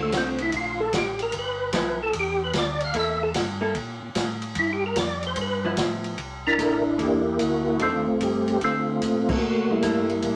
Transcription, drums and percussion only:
0.12 kick, snare, hi-hat pedal, ride
0.38 ride
0.52 kick, ride
0.93 kick, snare, hi-hat pedal, ride
1.19 ride
1.32 kick, ride
1.73 kick, snare, hi-hat pedal, ride
2.13 kick, ride
2.53 kick, snare, hi-hat pedal, ride
2.80 ride
2.94 kick, ride
3.34 kick, snare, hi-hat pedal, ride
3.75 kick, ride
4.15 kick, snare, hi-hat pedal, ride
4.42 ride
4.55 kick, ride
4.96 kick, snare, hi-hat pedal, ride
5.23 ride
5.36 kick, ride
5.77 kick, snare, hi-hat pedal, ride
6.04 ride
6.18 kick, ride
6.59 kick, hi-hat pedal, ride
6.99 kick, ride
7.39 kick, hi-hat pedal, ride
7.79 kick, ride
8.21 kick, hi-hat pedal, ride
8.48 ride
8.61 kick, ride
9.02 kick, hi-hat pedal, ride
9.29 kick, crash
9.82 kick, hi-hat pedal, ride
10.09 ride
10.22 kick, ride

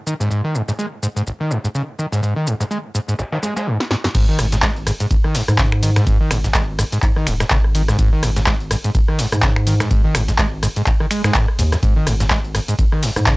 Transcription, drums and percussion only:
0.07 closed hi-hat, shaker
0.20 snare, shaker
0.31 closed hi-hat, shaker
0.55 closed hi-hat, shaker
0.68 snare, shaker
0.79 closed hi-hat, shaker
0.92 closed hi-hat
1.03 closed hi-hat, shaker
1.17 shaker
1.27 closed hi-hat, shaker
1.51 snare, open hi-hat, shaker
1.65 shaker
1.75 closed hi-hat, shaker
1.99 closed hi-hat, shaker
2.12 snare, shaker
2.23 closed hi-hat, shaker
2.47 closed hi-hat, shaker
2.60 snare, shaker
2.71 closed hi-hat, shaker
2.95 closed hi-hat, shaker
3.09 shaker
3.19 snare, closed hi-hat, shaker
3.32 snare, closed hi-hat
3.43 snare, closed hi-hat, shaker
3.56 snare, closed hi-hat, shaker
3.80 snare
3.91 snare
4.04 snare
4.15 kick, closed hi-hat, ride, crash, shaker
4.39 cross-stick, closed hi-hat, open hi-hat, ride, shaker
4.52 snare, closed hi-hat, shaker
4.62 kick, cross-stick, snare, clap, closed hi-hat, ride, shaker
4.76 closed hi-hat
4.87 cross-stick, closed hi-hat, open hi-hat, ride, shaker
5.00 closed hi-hat, shaker
5.11 kick, closed hi-hat, ride, shaker
5.24 cross-stick
5.35 snare, open hi-hat, ride, shaker
5.48 cross-stick, closed hi-hat, shaker
5.58 kick, snare, clap, closed hi-hat, ride, shaker
5.72 finger snap, cross-stick
5.83 closed hi-hat, open hi-hat, ride, shaker
5.96 finger snap, cross-stick, snare, closed hi-hat, shaker
6.07 kick, closed hi-hat, ride, shaker
6.31 finger snap, cross-stick, closed hi-hat, open hi-hat, ride, shaker
6.44 kick, snare, closed hi-hat, shaker
6.54 kick, cross-stick, snare, clap, closed hi-hat, ride, shaker
6.79 cross-stick, closed hi-hat, open hi-hat, ride, shaker
6.92 closed hi-hat, shaker
7.02 kick, clap, closed hi-hat, ride, shaker
7.16 cross-stick
7.27 finger snap, closed hi-hat, open hi-hat, ride, shaker
7.40 finger snap, cross-stick, snare, closed hi-hat, shaker
7.50 kick, snare, clap, closed hi-hat, ride, shaker
7.64 cross-stick
7.75 closed hi-hat, open hi-hat, ride, shaker
7.88 cross-stick, snare, closed hi-hat, shaker
7.99 kick, closed hi-hat, ride, shaker
8.23 cross-stick, closed hi-hat, open hi-hat, ride, shaker
8.36 snare, closed hi-hat, shaker
8.46 kick, cross-stick, snare, clap, closed hi-hat, ride, shaker
8.60 closed hi-hat
8.71 cross-stick, closed hi-hat, open hi-hat, ride, shaker
8.84 closed hi-hat, shaker
8.95 kick, closed hi-hat, ride, shaker
9.08 cross-stick
9.19 snare, open hi-hat, ride, shaker
9.32 cross-stick, closed hi-hat, shaker
9.42 kick, snare, clap, closed hi-hat, ride, shaker
9.56 finger snap, cross-stick
9.67 closed hi-hat, open hi-hat, ride, shaker
9.80 finger snap, cross-stick, snare, closed hi-hat, shaker
9.91 kick, closed hi-hat, ride, shaker
10.15 finger snap, cross-stick, closed hi-hat, open hi-hat, ride, shaker
10.28 kick, snare, closed hi-hat, shaker
10.38 kick, cross-stick, snare, clap, closed hi-hat, ride, shaker
10.63 cross-stick, closed hi-hat, open hi-hat, ride, shaker
10.76 closed hi-hat, shaker
10.86 kick, clap, closed hi-hat, ride, shaker
11.00 cross-stick
11.11 finger snap, closed hi-hat, open hi-hat, ride, shaker
11.24 finger snap, cross-stick, snare, closed hi-hat, shaker
11.34 kick, snare, clap, closed hi-hat, ride, shaker
11.48 cross-stick
11.59 closed hi-hat, open hi-hat, ride, shaker
11.72 cross-stick, snare, closed hi-hat, shaker
11.83 kick, closed hi-hat, ride, shaker
12.07 cross-stick, closed hi-hat, open hi-hat, ride, shaker
12.20 snare, closed hi-hat, shaker
12.30 kick, cross-stick, snare, clap, closed hi-hat, ride, shaker
12.44 closed hi-hat
12.55 cross-stick, closed hi-hat, open hi-hat, ride, shaker
12.68 closed hi-hat, shaker
12.79 kick, closed hi-hat, ride, shaker
12.92 cross-stick
13.03 snare, open hi-hat, ride, shaker
13.16 cross-stick, closed hi-hat, shaker
13.26 kick, snare, clap, closed hi-hat, ride, shaker

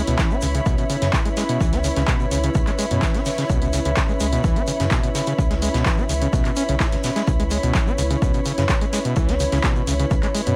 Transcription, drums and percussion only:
0.07 closed hi-hat, shekere
0.18 kick, snare, clap, closed hi-hat, shekere
0.31 shekere
0.41 closed hi-hat, open hi-hat, shekere
0.55 closed hi-hat, shekere
0.66 kick, closed hi-hat, shekere
0.78 closed hi-hat, shekere
0.90 closed hi-hat, open hi-hat, shekere
1.02 snare, closed hi-hat, shekere
1.13 kick, snare, clap, closed hi-hat, shekere
1.25 closed hi-hat, shekere
1.37 snare, closed hi-hat, open hi-hat, shekere
1.49 closed hi-hat, shekere
1.61 kick, closed hi-hat, shekere
1.73 snare, closed hi-hat, shekere
1.84 closed hi-hat, open hi-hat, shekere
1.96 snare, closed hi-hat, shekere
2.07 kick, snare, clap, closed hi-hat, shekere
2.20 shekere
2.31 closed hi-hat, open hi-hat, shekere
2.43 closed hi-hat, shekere
2.55 kick, closed hi-hat, shekere
2.67 clap, closed hi-hat, shekere
2.78 closed hi-hat, open hi-hat, shekere
2.91 closed hi-hat, shekere
3.02 kick, snare, clap, closed hi-hat, shekere
3.14 snare, closed hi-hat, shekere
3.26 snare, open hi-hat, shekere
3.38 snare, closed hi-hat, shekere
3.49 kick, closed hi-hat, shekere
3.62 closed hi-hat, shekere
3.73 closed hi-hat, open hi-hat, shekere
3.85 closed hi-hat, shekere
3.96 kick, snare, clap, closed hi-hat, shekere
4.08 shekere
4.20 closed hi-hat, open hi-hat, shekere
4.32 closed hi-hat, shekere
4.43 kick, closed hi-hat, shekere
4.56 closed hi-hat, shekere
4.67 closed hi-hat, open hi-hat, shekere
4.80 snare, closed hi-hat, shekere
4.90 kick, snare, clap, closed hi-hat, shekere
5.03 closed hi-hat, shekere
5.15 snare, closed hi-hat, open hi-hat, shekere
5.26 closed hi-hat, shekere
5.38 kick, closed hi-hat, shekere
5.50 snare, closed hi-hat, shekere
5.62 closed hi-hat, open hi-hat, shekere
5.74 snare, closed hi-hat, shekere
5.86 kick, snare, clap, closed hi-hat, shekere
5.97 shekere
6.09 closed hi-hat, open hi-hat, shekere
6.22 closed hi-hat, shekere
6.33 kick, closed hi-hat, shekere
6.45 clap, closed hi-hat, shekere
6.56 closed hi-hat, open hi-hat, shekere
6.68 closed hi-hat, shekere
6.80 kick, snare, clap, closed hi-hat, shekere
6.92 snare, closed hi-hat, shekere
7.04 snare, open hi-hat, shekere
7.16 snare, closed hi-hat, shekere
7.27 kick, closed hi-hat, shekere
7.40 closed hi-hat, shekere
7.50 closed hi-hat, open hi-hat, shekere
7.63 closed hi-hat, shekere
7.74 kick, snare, clap, closed hi-hat, shekere
7.87 shekere
7.98 closed hi-hat, open hi-hat, shekere
8.10 closed hi-hat, shekere
8.21 kick, closed hi-hat, shekere
8.34 closed hi-hat, shekere
8.45 closed hi-hat, open hi-hat, shekere
8.58 snare, closed hi-hat, shekere
8.69 kick, snare, clap, closed hi-hat, shekere
8.81 closed hi-hat, shekere
8.93 snare, closed hi-hat, open hi-hat, shekere
9.04 closed hi-hat, shekere
9.16 kick, closed hi-hat, shekere
9.29 snare, closed hi-hat, shekere
9.40 closed hi-hat, open hi-hat, shekere
9.52 snare, closed hi-hat, shekere
9.63 kick, snare, clap, closed hi-hat, shekere
9.76 shekere
9.87 closed hi-hat, open hi-hat, shekere
9.99 closed hi-hat, shekere
10.10 kick, closed hi-hat, shekere
10.23 clap, closed hi-hat, shekere
10.35 closed hi-hat, open hi-hat, shekere
10.46 closed hi-hat, shekere

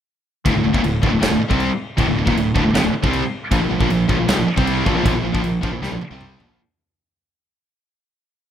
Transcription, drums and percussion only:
0.45 kick, crash
0.74 kick
0.84 crash
1.03 kick
1.22 snare, crash
1.51 kick
1.60 crash
1.98 kick, crash
2.27 kick
2.37 crash
2.56 kick
2.75 snare, crash
3.04 kick
3.13 crash
3.52 kick, crash
3.81 kick
3.90 crash
4.09 kick
4.28 snare, crash
4.58 kick
4.67 crash
4.86 kick
5.06 kick, crash
5.35 kick
5.44 crash
5.63 kick
5.83 snare
6.01 high tom
6.21 mid tom
6.40 floor tom

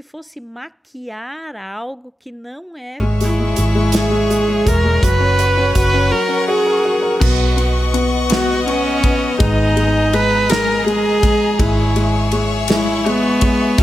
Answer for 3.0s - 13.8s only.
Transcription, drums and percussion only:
3.20 closed hi-hat
3.56 closed hi-hat
3.92 snare, closed hi-hat
4.31 closed hi-hat
4.67 kick, closed hi-hat
5.03 kick, closed hi-hat
5.39 closed hi-hat
5.75 kick, closed hi-hat
7.21 kick, crash
7.58 ride
7.94 ride
8.30 snare, ride
8.68 ride
9.03 kick, ride
9.40 kick, ride
9.77 ride
10.13 ride
10.49 snare, ride
10.88 ride
11.23 kick, ride
11.59 kick, ride
11.96 ride
12.32 ride
12.68 snare, ride
13.06 ride
13.41 kick, ride
13.78 kick, ride

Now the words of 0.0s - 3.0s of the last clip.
fosse maquiar algo que não é